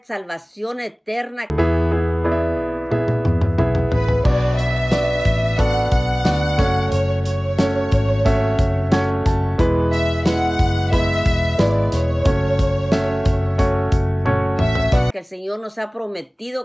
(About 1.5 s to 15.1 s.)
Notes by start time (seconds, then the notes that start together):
Already playing: A3 E4 F#4 G#4 D5
1.58 E2 E3 B3 E4 G#4 E5
1.91 B3 E4 G#4 E5
2.24 B3 E4 G#4 D5
2.32 E5
2.58 B1
2.91 B3 E4 G#4 E5, high tom
3.08 high tom
3.25 E2, mid tom
3.41 mid tom
3.58 B1 B3 E4 G#4 E5, mid tom
3.75 mid tom
3.92 A1 B4, floor tom
4.08 floor tom
4.25 B1 B2 B3 D4 F#4 D5, kick, crash
4.58 E5, closed hi-hat
4.91 B3 D4 F#4 D5, snare, closed hi-hat
5.25 A1, kick, closed hi-hat
5.58 B3 D4 F#4 A4 F#5, kick, closed hi-hat
5.91 B1 F#5, kick, closed hi-hat
6.24 D2 B3 D4 F#4 D5, snare, closed hi-hat
6.58 F#1 A3 C#4 F#4 C#5, kick, snare, closed hi-hat
6.92 F#1 C#5, closed hi-hat
7.25 C#5, closed hi-hat
7.58 A3 C#4 F#4 C#5, snare, closed hi-hat
7.92 G#1, kick, closed hi-hat
8.25 A3 C#4 F#4 E5, kick, closed hi-hat
8.59 F#1, kick, closed hi-hat
8.92 A3 C#4 F#4 C#5 F#5, snare, closed hi-hat
9.26 F#1 A5, kick, closed hi-hat
9.59 E1 E3 G#3 B3 E4 B4, kick, closed hi-hat
9.93 E5, closed hi-hat
10.25 G#3 B3 E4 B4 F#5, snare, closed hi-hat
10.59 F#1, kick, closed hi-hat
10.92 G#3 B3 E4 B4 E5, kick, closed hi-hat
11.26 E1, kick, closed hi-hat
11.58 G#1 G#3 B3 E4 B4 D5, snare, closed hi-hat
11.92 E1 C#5, snare, closed hi-hat
12.25 F#1 A3 C#4 F#4 C#5, kick, closed hi-hat
12.59 kick, closed hi-hat
12.92 A3 C#4 F#4 E5, snare, closed hi-hat
13.25 F#1, kick, closed hi-hat
13.58 A3 C#4 F#4 C#5, kick, closed hi-hat
13.92 F#1, kick, closed hi-hat
14.25 A3 C#4 F#4 C#5, high tom
14.59 A1 E5, mid tom
14.75 floor tom
14.92 B1 B2 B3 D4 F#4 D5 F#5, kick, closed hi-hat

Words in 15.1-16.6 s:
que el Señor nos ha prometido